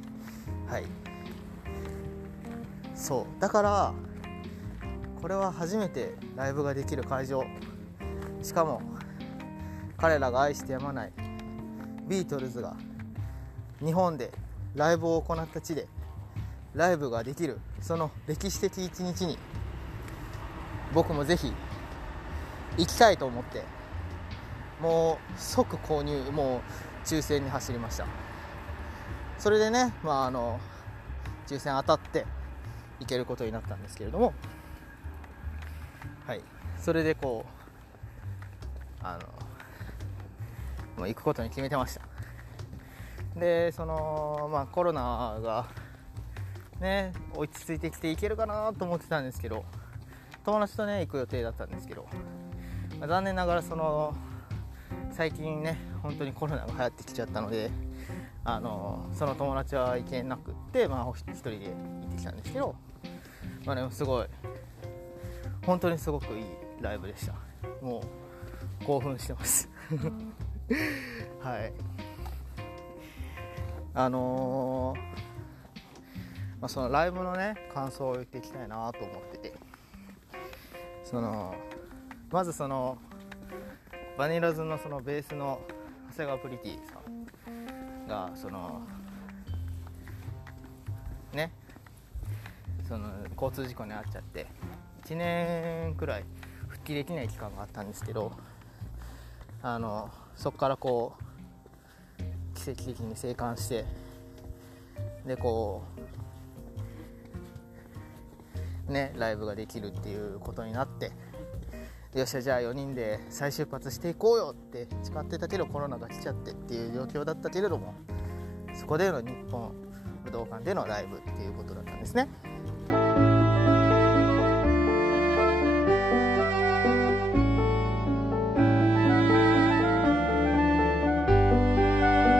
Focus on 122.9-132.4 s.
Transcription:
Already playing: upright bass A1, harmonium A3 C#4 G4, cello E4
122.92 grand piano A4, accordion E5
123.16 upright bass A1, grand piano C#4, cello E4
123.41 grand piano E4
123.55 accordion D5
123.66 grand piano C#4, accordion E5
123.90 grand piano A4
124.14 grand piano C#4
124.27 accordion C#5
124.38 grand piano A4, accordion E5
124.63 upright bass D2, harmonium F3 D4 E5, grand piano D4, cello F4, accordion D5
124.87 grand piano A4
125.12 grand piano D4
125.37 grand piano A4, accordion E5
125.62 grand piano D4, accordion D5
125.85 upright bass G1, harmonium G3 B4 F#5, grand piano G4, cello G4
126.11 grand piano B3
126.36 grand piano G4, accordion E5
126.62 accordion F#5
126.84 grand piano B3
127.08 grand piano G4
127.34 upright bass A1, harmonium G3 A3 C#4, grand piano C#4, cello F#4
127.58 grand piano A4
128.07 grand piano C#4
128.32 grand piano A4
128.55 upright bass A1, grand piano C#4, cello E4, accordion G5
128.81 grand piano E4
128.95 accordion A5
129.05 grand piano C#4, accordion F#5
129.30 grand piano A4, accordion G5
129.54 grand piano C#4
129.70 accordion A5
129.79 grand piano A4, accordion F5
130.02 upright bass D2, harmonium E3 F3 D4, grand piano D4, cello D4
130.28 grand piano A4
130.45 accordion G5
130.54 grand piano D4
130.58 accordion A5
130.79 grand piano A4
131.03 grand piano D4, accordion F#5
131.26 upright bass G1, harmonium G3 B4 F#5, cello D4, grand piano G4
131.51 grand piano B3
131.77 grand piano G4, accordion G5
132.02 accordion F#5
132.25 grand piano B3

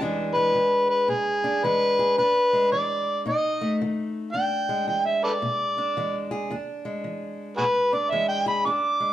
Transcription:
0.00 steel-string acoustic guitar E2 E3 G#3 D4 G#4
0.34 steel-string acoustic guitar G#3, harmonica B4
0.55 steel-string acoustic guitar E3
0.90 harmonica B4
1.08 steel-string acoustic guitar B2, harmonica G#4
1.44 steel-string acoustic guitar D4
1.63 steel-string acoustic guitar E3 G#3, harmonica B4
1.99 steel-string acoustic guitar G#4
2.18 steel-string acoustic guitar E2 D4, harmonica B4
2.53 steel-string acoustic guitar G#3
2.72 steel-string acoustic guitar E3, harmonica D5
3.26 steel-string acoustic guitar B2 D#4, harmonica D#5
3.61 steel-string acoustic guitar A3
3.82 steel-string acoustic guitar D#3
4.33 steel-string acoustic guitar E2 D4, harmonica G5
4.69 steel-string acoustic guitar G#3
4.88 steel-string acoustic guitar E3, harmonica G5
5.06 harmonica E5
5.24 harmonica A4 B4 D5
5.42 steel-string acoustic guitar B2
5.78 steel-string acoustic guitar D4
5.97 steel-string acoustic guitar E3 G#3
6.31 steel-string acoustic guitar G#4
6.51 steel-string acoustic guitar E2 D4
6.85 steel-string acoustic guitar G#3
7.04 steel-string acoustic guitar E3
7.57 steel-string acoustic guitar B2, harmonica F#4 G#4 B4
7.93 steel-string acoustic guitar D4, harmonica D5
8.10 steel-string acoustic guitar E3 G#3, harmonica E5
8.29 harmonica G5
8.46 steel-string acoustic guitar G#4, harmonica B5
8.65 steel-string acoustic guitar E2 D4, harmonica D6
9.00 steel-string acoustic guitar G#3

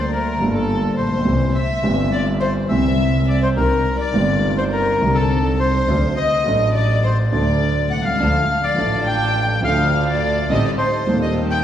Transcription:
Already playing: double bass D2, grand piano D2 D3 G3 A#3 D4 A4, violin section C5
0.00 bandoneon C5
0.12 violin section A#4, bandoneon A#4
0.39 double bass G1, grand piano G1 G2 G3 A#3 D4
0.43 grand piano A4
0.54 violin section A4, bandoneon A4
0.97 double bass A#1, violin section C5, bandoneon C5
1.06 grand piano A1
1.12 grand piano A#1
1.19 grand piano B1
1.25 grand piano C2 C3 E3 G3 C4 G4, double bass C2
1.55 bandoneon E5, violin section E5
1.82 grand piano G1 G2 E3 G3 C4 G4, double bass G1
2.12 bandoneon D5, violin section D5
2.40 bandoneon C5, violin section C5
2.69 grand piano C2 C3 E3 G3 C4, double bass C2, bandoneon E5, violin section E5
2.73 grand piano G4
3.27 violin section D5, bandoneon D5
3.42 violin section C5, bandoneon C5
3.55 grand piano C2 C3 D#3 C4 D4 G4, double bass C2, violin section A#4, bandoneon A#4
3.99 violin section D5, bandoneon D5
4.12 double bass G1, grand piano G1 G2 D#3 C4 D4
4.16 grand piano G4
4.58 bandoneon C5, violin section C5
4.70 violin section A#4, bandoneon A#4
4.99 double bass C2, grand piano C2 C3 D#3 C4 D4
5.03 grand piano G4
5.14 bandoneon A4, violin section A4
5.60 violin section C5, bandoneon C5
5.87 double bass D2, grand piano D2 D3 F#3 A3 D4 A4
6.15 violin section D#5, bandoneon D#5
6.44 double bass A1, grand piano A1 A2 F#3 A3 D4
6.48 grand piano A4
6.74 violin section D5, bandoneon D5
7.03 violin section C5, bandoneon C5
7.31 double bass D2, grand piano D2 D3 F#3 A3 D4 A4, violin section D5, bandoneon D5
7.90 double bass C2, violin section F#5, bandoneon F#5
7.98 grand piano B1
8.04 grand piano C2, bandoneon F5, violin section F5
8.12 grand piano C#2
8.18 double bass D2, grand piano D2 D3 F3 A3 D4 A4, string section D4 F4 A4
8.63 violin section D5, bandoneon D5
8.74 grand piano A1 A2 F3 A3 D4, double bass A1, string section D4 F4 A4
8.78 grand piano A4
9.06 violin section G5, bandoneon G5
9.61 grand piano D2 D3 F3 A3 D4 A4, double bass D2, string section D4 F4 A4, bandoneon F5
9.65 violin section F5
10.08 violin section D5, bandoneon D5
10.49 grand piano A1 A2 G3 C4 D#4 A4, double bass A1, string section C4 G4 A4, bandoneon D#5, violin section D#5
10.64 bandoneon D5, violin section D5
10.78 bandoneon C5, violin section C5
11.06 grand piano D#1 D#2 G3 C4 D#4 A4, double bass D#2, string section C4 G4 A4
11.22 bandoneon D#5, violin section D#5
11.51 bandoneon G5, violin section G5

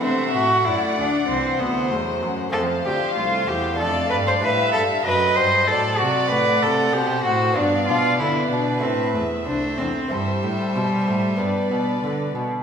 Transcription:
Already playing: violin section F#5
0.00 lute C3 A3 E4, cello section C3, viola section A3, cello C4, violin section E5
0.33 lute A2, cello section A2, cello F#4
0.65 lute F#2, cello section F#2, viola section A3, cello E4, violin section D5
0.97 cello section D2, lute D2, cello D4
1.28 cello section C2, viola section E3, cello C4, violin section C5
1.60 lute D2, cello section D2, cello B3
1.90 cello section E2, lute E2, viola section F#3, cello A3
2.22 cello section F#2, lute F#2
2.50 viola section F3, lute A3 C4 F4, cello A4, violin section C5 F5
2.54 cello section F2, lute F2
2.84 cello section D2, lute D2, cello G4
3.15 cello section C2, viola section A3, cello F4
3.47 lute E2, cello section E2, cello G4
3.74 lute A3 D4 A4
3.78 lute F2, cello section F2, viola section A3, cello A4, violin section D5 F5
4.10 lute G2, cello section G2, cello B4
4.27 cello C5
4.42 lute A2, cello section A2, viola section G3, cello B4, violin section E5
4.73 lute G2, cello section G2, cello A4
5.00 lute A3 F#4
5.04 lute F#2, cello section F#2, viola section F#3, cello B4, violin section D#5
5.35 lute G2, cello section G2, cello C5
5.67 cello section A2, lute A2, viola section F#3, cello A4, violin section D5 A5
5.98 lute C3, cello section C3, cello F#4
6.30 lute A2, cello section A2, viola section A3, cello B4, violin section F#5
6.62 lute C3, cello section C3, cello A4
6.93 lute B2, cello section B2, viola section C4, cello G4, violin section C5
7.24 lute A2, cello section A2, cello F#4
7.52 lute B3 D4 F4
7.57 lute G2, cello section G2, viola section B3, cello D4, violin section D5 F5
7.87 cello section B2, lute B2, cello F4
8.19 lute D3, cello section D3, cello E4, violin section B4 D5
8.50 cello section B2, lute B2, cello D4
8.79 lute A3 E4, cello C4, violin section E5
8.83 lute A2, cello section A2, viola section A3
9.14 cello section E2, lute E2, cello A3
9.46 cello section C2, viola section A3, cello D4, violin section C5
9.78 cello section E2, lute E2, cello C4
10.08 cello section G2, lute G2 C4 E4, cello G3, viola section G3, violin section C5 E5
10.43 cello section A2, lute A2
10.75 cello section B2, lute B2
11.07 cello section A2, lute A2
11.36 lute G2 B3 D4, cello section G2, viola section B3, violin section B4 D5
11.71 lute B2, cello section B2
12.04 lute D3, cello section D3
12.35 lute B2, cello section B2

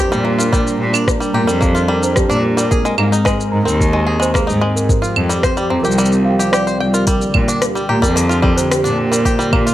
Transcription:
Already playing: analog synth pad G3 D4 A#4, celesta A#4 C5 A#5
0.00 five-string banjo G4, celesta G4
0.11 cello A#2, five-string banjo G3, shaker
0.25 five-string banjo A#3
0.38 five-string banjo F4, celesta A#4, shaker
0.53 five-string banjo G3, celesta A#4, kick, shaker
0.67 shaker
0.80 cello A#2
0.93 five-string banjo D4, claves, shaker
1.08 kick, cross-stick, shaker
1.20 five-string banjo G3, shaker
1.34 cello A#2, five-string banjo G4, celesta A#5
1.47 cello F2, five-string banjo G3, celesta A#4, shaker
1.61 five-string banjo A#3, kick, shaker
1.75 five-string banjo F4, shaker
1.88 five-string banjo G3
2.03 celesta C5, shaker
2.15 celesta G4, kick, cross-stick, shaker
2.29 cello A#2, five-string banjo D4, shaker
2.57 five-string banjo G3, celesta A#4, shaker
2.71 analog synth pad G#3 C4, five-string banjo G#4, celesta A#4, kick, shaker
2.85 five-string banjo G#3, shaker
2.98 cello G#2, five-string banjo A#3, claves
3.12 five-string banjo D#4, shaker
3.25 five-string banjo G#3, kick, cross-stick, shaker
3.40 shaker
3.52 cello G#2, celesta A#5
3.65 cello D#2, five-string banjo C4, celesta A#4, shaker
3.80 kick, shaker
3.93 five-string banjo G#3
4.07 five-string banjo G#4
4.20 five-string banjo G#3, celesta C5, shaker
4.34 five-string banjo A#3, celesta G#4, kick, cross-stick, shaker
4.47 cello G#2, five-string banjo D#4, shaker
4.61 five-string banjo G#3
4.75 celesta A#4, shaker
4.88 analog synth pad F3 G4, celesta A#4, kick, shaker
5.02 five-string banjo F4, shaker
5.16 cello F2, claves
5.29 five-string banjo G3, shaker
5.43 five-string banjo C5, kick, cross-stick, shaker
5.57 five-string banjo G3, shaker
5.70 cello F2, five-string banjo C4, celesta A#5
5.83 cello C2, five-string banjo G4, celesta A#4, shaker
5.91 shaker
5.98 five-string banjo G3, shaker
6.05 shaker
6.12 shaker
6.25 celesta F5
6.39 five-string banjo G4, shaker
6.52 five-string banjo G4, celesta D5, cross-stick, shaker
6.67 five-string banjo C5, shaker
6.80 cello C2, five-string banjo G5
6.93 five-string banjo F4, celesta A#4, shaker
7.07 analog synth pad D3 A#3 G4, five-string banjo G3, celesta A#4, kick, open hi-hat, shaker
7.22 shaker
7.34 cello A#2, kick, claves
7.48 five-string banjo D4, open hi-hat, shaker
7.62 cross-stick, open hi-hat, shaker
7.75 five-string banjo G3, shaker
7.89 cello A#2, five-string banjo G4, celesta A#5
8.02 cello F2, five-string banjo G3, celesta A#4, kick, open hi-hat, shaker
8.16 five-string banjo A#3, open hi-hat, shaker
8.29 five-string banjo F4, shaker
8.42 five-string banjo G3, kick
8.57 celesta C5, open hi-hat, shaker
8.71 celesta G4, cross-stick, open hi-hat, shaker
8.84 cello A#2, five-string banjo D4, open hi-hat, shaker
9.11 five-string banjo G3, celesta A#4, open hi-hat, shaker
9.24 five-string banjo G4, celesta A#4, kick, open hi-hat, shaker
9.39 five-string banjo G3, shaker
9.53 cello A#2, five-string banjo A#3, kick, claves
9.67 five-string banjo F4, open hi-hat, shaker

